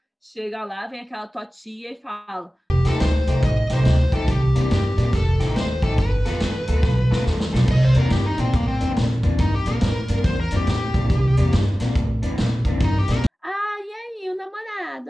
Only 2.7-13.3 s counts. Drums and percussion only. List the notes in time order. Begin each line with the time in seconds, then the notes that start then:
2.85 snare, closed hi-hat
3.00 snare, closed hi-hat
3.27 closed hi-hat
3.43 kick, closed hi-hat
3.70 snare, closed hi-hat
3.85 snare, closed hi-hat
4.12 kick, closed hi-hat
4.28 kick, closed hi-hat
4.55 closed hi-hat
4.71 snare, closed hi-hat
4.98 closed hi-hat
5.13 kick, snare, closed hi-hat
5.40 snare, closed hi-hat
5.56 snare, closed hi-hat
5.82 kick, closed hi-hat
5.98 kick, closed hi-hat
6.25 snare, closed hi-hat
6.40 snare, closed hi-hat
6.67 closed hi-hat
6.83 kick, snare
7.12 snare
7.26 snare
7.40 snare
7.54 snare
7.68 kick, crash
7.94 closed hi-hat
8.10 snare, closed hi-hat
8.38 closed hi-hat
8.53 kick, closed hi-hat
8.81 closed hi-hat
8.96 snare, closed hi-hat
9.23 kick, closed hi-hat
9.38 kick, closed hi-hat
9.66 closed hi-hat
9.81 snare, closed hi-hat
10.08 closed hi-hat
10.24 kick, snare, closed hi-hat
10.51 closed hi-hat
10.67 snare, closed hi-hat
10.94 kick, closed hi-hat
11.10 kick, closed hi-hat
11.37 closed hi-hat
11.53 snare, closed hi-hat
11.80 snare, closed hi-hat
11.95 kick, closed hi-hat
12.23 closed hi-hat
12.38 snare, closed hi-hat
12.65 kick, closed hi-hat
12.80 kick, closed hi-hat
13.08 snare, closed hi-hat
13.23 closed hi-hat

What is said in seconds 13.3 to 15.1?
ai, e aí, o namorado?